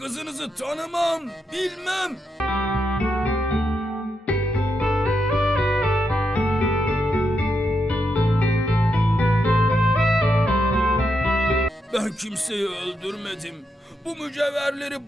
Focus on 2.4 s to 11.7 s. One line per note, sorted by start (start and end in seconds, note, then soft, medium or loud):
2.40 2.65 C2 medium
2.40 2.96 G4 medium
2.48 2.97 G3 medium
2.48 2.97 E4 medium
2.74 2.95 C2 medium
3.00 3.21 C2 medium
3.00 3.26 A3 soft
3.00 3.25 F#4 medium
3.00 3.28 F#4 medium
3.25 3.47 C2 medium
3.25 3.52 C4 soft
3.25 3.51 G4 medium
3.25 4.04 G4 medium
3.51 3.73 D2 medium
3.51 4.00 A3 soft
3.51 4.00 F#5 medium
4.29 4.50 G1 medium
4.29 4.54 B3 medium
4.29 4.55 G4 loud
4.55 4.76 G1 medium
4.55 4.81 C4 medium
4.55 4.80 A4 medium
4.80 5.02 G1 loud
4.80 5.07 D4 medium
4.80 5.08 A4 medium
4.80 5.06 B4 medium
5.06 5.28 G1 medium
5.06 5.32 B3 medium
5.06 5.32 G4 medium
5.06 5.32 B4 medium
5.30 5.54 G1 loud
5.30 5.58 D4 medium
5.30 5.58 B4 medium
5.30 5.58 D5 medium
5.56 5.79 G1 loud
5.56 5.84 F#4 medium
5.56 5.84 B4 medium
5.56 5.82 D5 medium
5.83 6.05 G1 medium
5.83 6.10 G4 medium
5.83 6.08 A4 loud
5.83 6.09 D5 medium
6.09 6.31 G1 medium
6.09 6.36 D4 medium
6.09 6.37 G4 medium
6.09 6.35 B4 medium
6.36 6.57 F#1 loud
6.36 6.62 A3 medium
6.36 6.61 F#4 medium
6.36 7.39 A4 medium
6.61 6.83 F#1 medium
6.61 6.87 B3 medium
6.61 6.87 G4 medium
6.87 7.08 F#1 loud
6.87 7.13 D4 medium
6.87 7.13 A4 medium
7.13 7.34 F#1 loud
7.13 7.39 A3 medium
7.13 7.38 F#4 medium
7.38 7.59 F#1 loud
7.38 7.87 D4 medium
7.38 7.87 A4 medium
7.65 7.86 F#1 loud
7.90 8.11 F#1 loud
7.90 8.16 D4 medium
7.90 8.15 B4 medium
8.16 8.58 A1 loud
8.16 8.41 C4 medium
8.16 8.41 A4 medium
8.42 8.67 C4 medium
8.42 8.67 G4 loud
8.68 8.89 A1 loud
8.68 8.93 C4 medium
8.68 8.93 A4 medium
8.93 9.15 A1 loud
8.93 9.18 E4 medium
8.93 9.19 B4 medium
9.19 9.40 A1 loud
9.19 9.45 B3 medium
9.19 9.44 G4 medium
9.19 9.43 B4 medium
9.44 9.66 A1 loud
9.44 9.70 C4 medium
9.44 9.70 A4 medium
9.44 9.69 C5 medium
9.70 9.92 A1 medium
9.70 9.96 E4 medium
9.70 9.95 C5 medium
9.70 9.97 C5 medium
9.96 10.17 A1 medium
9.96 10.22 E4 medium
9.96 10.21 C5 medium
9.96 10.23 E5 loud
10.21 10.43 A1 medium
10.21 10.48 C4 medium
10.21 10.47 A4 medium
10.21 10.48 D5 medium
10.47 10.69 C2 loud
10.47 10.73 G3 medium
10.47 10.73 E4 medium
10.47 10.72 C5 medium
10.73 10.94 C2 medium
10.73 10.99 A3 medium
10.73 10.98 F#4 medium
10.73 10.97 C5 medium
10.98 11.20 C2 loud
10.98 11.25 C4 medium
10.98 11.24 G4 medium
10.98 11.69 E5 loud
11.25 11.46 C2 medium
11.25 11.50 G3 medium
11.25 11.50 E4 medium
11.50 11.69 C2 medium
11.50 11.69 C4 medium
11.50 11.69 G4 medium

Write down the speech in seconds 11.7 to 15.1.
Ben kimseyi öldürmedim. Bu mücevherleri